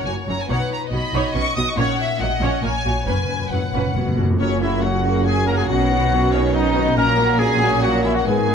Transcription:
Already playing: harp F#2 C#4 A#4 F#5 A#5, violin section C#5
0.05 double bass section F#1, cello section F#2, viola section A#3 F#4, harp C#5, violin section G#5
0.27 double bass section F#1, cello section F#2, viola section F#3 C#4, harp F#4, violin section A#5
0.41 violin section G#5
0.48 double bass section B1, cello section B2, harp B2, viola section D#4 C#5, violin section B4 F#5
0.71 harp D#4, violin section A#5
0.91 double bass section B1, cello section B2, viola section B3 F#4, harp C#5, violin section D#5 B5
1.13 double bass section B1, cello section B2, viola section D#4 C#5, harp F#5
1.35 double bass section B1, cello section B2, viola section C#4 B4, harp D#5, violin section C#6
1.56 double bass section B1, cello section B2, viola section B3 F#4, harp F#4, violin section D#6
1.68 violin section C#6
1.77 double bass section A#1, harp A#2, cello section A#2, viola section C#4 C#5, violin section C#5 F#5
1.99 harp C#4, violin section E5
2.20 double bass section A#1, cello section A#2, viola section F#3 F#4, harp C#5, violin section D#5 F#5
2.40 double bass section A#1, cello section A#2, viola section C#4 C#5, harp F#5
2.63 double bass section A#1, cello section A#2, viola section A#3 A#4, harp C#5, violin section C#5 G#5
2.85 double bass section A#1, cello section A#2, viola section F#3 F#4, harp F#4
3.06 double bass section F#1, cello section F#2, harp F#2, timpani F#2, viola section C#4 B4, violin section B4 G#5
3.17 timpani F#2
3.24 timpani F#2
3.30 timpani F#2, harp C#4
3.39 timpani F#2
3.47 timpani F#2
3.51 double bass section F#1, cello section F#2, timpani F#2, viola section F#3 C#4, harp B4, violin section F#5
3.63 timpani F#2
3.70 double bass section F#1, timpani F#2, harp F#5
3.74 timpani F#2, cello section A#2, viola section C#4 B4
3.86 timpani F#2
3.94 double bass section F#1, timpani F#2, cello section B2, viola section B3 F#4, harp C#5
4.01 timpani F#2
4.08 timpani F#2
4.17 double bass section F#1, timpani F#2, viola section F#3 C#4, harp F#4
4.23 timpani F#2
4.31 timpani F#2
4.39 double bass section F#1, harp F#2, cello section F#2, trombone section C#3 F#3, viola section F#3, french horn section A#3 C#4, violin section C#4 C#5, trumpet section C#4, clarinet C#4, flute section C#5
4.60 viola section C#3 A#3, violin section A#3 F#4 E5, harp C#4, clarinet E4, trumpet section E4, flute section E5
4.83 viola section F#3, violin section C#4 F#5, trumpet section F#4, clarinet F#4, harp A#4, flute section F#5
5.04 viola section C#3 A#3, violin section A#3 F#4, harp F#5
5.25 viola section F#3, violin section C#4 G#5, trumpet section G#4, clarinet G#4, harp C#5, flute section G#5
5.46 viola section C#3 A#3, violin section A#3 F#4 A#5, harp F#4, clarinet A#4, trumpet section A#4, flute section A#5
5.57 clarinet G#4, trumpet section G#4, violin section G#5, flute section G#5
5.68 double bass section B1, harp B2, cello section B2, trombone section D#3, viola section F#3, french horn section B3, violin section B3 C#4 F#5, clarinet F#4, trumpet section F#4, flute section F#5
5.90 viola section D#3 B3, violin section B3 C#4, harp D#4
6.12 viola section F#3, violin section B3 C#4, harp C#5
6.32 viola section D#3 B3, violin section B3 C#4 C#5, clarinet C#4, trumpet section C#4, flute section C#5, harp F#5
6.54 viola section F#3, violin section B3 C#4 D#5, trumpet section D#4, clarinet D#4, harp D#5, flute section D#5
6.76 viola section D#3 B3, violin section B3 C#4, harp F#4
6.96 double bass section A#1, harp A#2, trombone section A#2 F#3, cello section A#2, viola section F#3 A#3, violin section C#4 A#5, french horn section C#4 A#4, trumpet section A#4, clarinet A#4, flute section A#5
7.18 viola section F#3 A#3, violin section A#3 F#4, harp C#4
7.38 viola section F#3 A#3, violin section C#4 G#5, clarinet G#4, trumpet section G#4, harp A#4
7.42 flute section G#5
7.61 viola section F#3 A#3, violin section A#3 F#4, harp F#5
7.82 viola section F#3 A#3, violin section C#4 F#5, trumpet section F#4, clarinet F#4, harp C#5, flute section F#5
8.04 viola section F#3 A#3, violin section A#3 F#4 E5, clarinet E4, trumpet section E4, harp F#4, flute section E5
8.14 clarinet F#4, trumpet section F#4, violin section F#5, flute section F#5
8.25 double bass section G#1, harp G#2, cello section G#2, trombone section B2 D#3, viola section G#3, violin section B3 G#5, french horn section D#4, clarinet G#4, trumpet section G#4, flute section G#5
8.48 viola section D#3 A#3, violin section A#3, harp B3

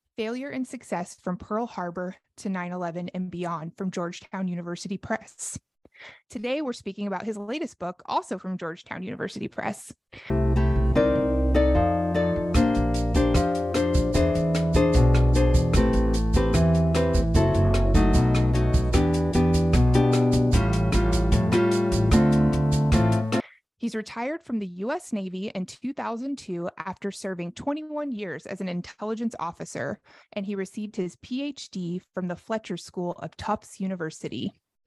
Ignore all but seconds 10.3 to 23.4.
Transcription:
Already playing: upright bass C2, nylon-string guitar C3 A3 E4 G4
10.56 nylon-string guitar A3 E4 G4
10.76 upright bass B1
10.95 upright bass C2, nylon-string guitar C4 D#4 A#4 D5
11.15 upright bass C2
11.54 nylon-string guitar D#4 A4 D5
11.75 upright bass F2, nylon-string guitar F3
12.14 nylon-string guitar D#4 A4 D5
12.36 upright bass F2
12.54 upright bass A#1, nylon-string guitar A#3 D4 G4 C5, kick, cross-stick, closed hi-hat, shaker
12.75 upright bass A#1, closed hi-hat, shaker
12.94 closed hi-hat, shaker
13.14 nylon-string guitar D4 G4 C5, kick, closed hi-hat, shaker
13.34 upright bass F2, nylon-string guitar F3, kick, cross-stick, closed hi-hat, shaker
13.55 closed hi-hat, shaker
13.74 nylon-string guitar D4 G4 C5, cross-stick, closed hi-hat, shaker
13.94 upright bass A#1, kick, closed hi-hat, shaker
14.14 upright bass E2, nylon-string guitar E3 D4 G#4 C5, kick, closed hi-hat, shaker
14.35 upright bass E2, closed hi-hat, shaker
14.55 cross-stick, closed hi-hat, shaker
14.74 nylon-string guitar D4 G#4 C5, kick, closed hi-hat, shaker
14.93 upright bass B1, nylon-string guitar B2, kick, closed hi-hat, shaker
15.14 cross-stick, closed hi-hat, shaker
15.34 nylon-string guitar D4 G#4 C5, closed hi-hat, shaker
15.54 upright bass E2, kick, closed hi-hat, shaker
15.74 upright bass A1, nylon-string guitar A3 C4 G4, kick, cross-stick, closed hi-hat, shaker
15.78 nylon-string guitar B4
15.93 upright bass A1, closed hi-hat, shaker
16.14 closed hi-hat, shaker
16.34 nylon-string guitar C4 G4 B4, kick, closed hi-hat, shaker
16.54 upright bass E2, nylon-string guitar E3, kick, cross-stick, closed hi-hat, shaker
16.74 closed hi-hat, shaker
16.95 nylon-string guitar C4 G4 B4, cross-stick, closed hi-hat, shaker
17.14 upright bass A1, kick, closed hi-hat, shaker
17.34 upright bass F#1, nylon-string guitar F#3 C4 E4 A4, kick, closed hi-hat, shaker
17.54 upright bass F#1, closed hi-hat, shaker
17.74 cross-stick, closed hi-hat
17.94 nylon-string guitar F#3 A3 D#4, kick, closed hi-hat, shaker
18.14 upright bass B1, nylon-string guitar B2, kick, closed hi-hat, shaker
18.34 cross-stick, closed hi-hat, shaker
18.53 nylon-string guitar F#3 A3 D#4, closed hi-hat
18.74 upright bass B1, kick, closed hi-hat, shaker
18.93 upright bass E2, nylon-string guitar E3 B3 D4 G4, kick, cross-stick, closed hi-hat, shaker
19.14 closed hi-hat, shaker
19.33 upright bass E2, nylon-string guitar B3 D4 G4, closed hi-hat, shaker
19.54 kick, closed hi-hat, shaker
19.73 upright bass B1, nylon-string guitar B2, kick, cross-stick, closed hi-hat, shaker
19.94 nylon-string guitar B3 D4 G4, closed hi-hat, shaker
20.13 cross-stick, closed hi-hat, shaker
20.32 upright bass B1, kick, closed hi-hat, shaker
20.52 upright bass A1, nylon-string guitar A2 G3 C#4 F4, kick, closed hi-hat, shaker
20.73 closed hi-hat, shaker
20.92 upright bass A1, nylon-string guitar G3 C#4 F4, cross-stick, closed hi-hat, shaker
21.12 kick, closed hi-hat, shaker
21.32 upright bass F2, nylon-string guitar A2, kick, closed hi-hat, shaker
21.52 nylon-string guitar G3 C#4 F4, cross-stick, closed hi-hat, shaker
21.71 closed hi-hat, shaker
21.92 upright bass A1, kick, closed hi-hat, shaker
22.12 upright bass D2, nylon-string guitar D3 A3 C4 F4, kick, cross-stick, closed hi-hat, shaker
22.31 closed hi-hat, shaker
22.52 upright bass D2, closed hi-hat
22.72 kick, closed hi-hat, shaker
22.92 upright bass A1, nylon-string guitar A2 A3 C4 F4, kick, cross-stick, closed hi-hat, shaker
23.12 closed hi-hat, shaker
23.32 nylon-string guitar A3 C4 F4, cross-stick, closed hi-hat

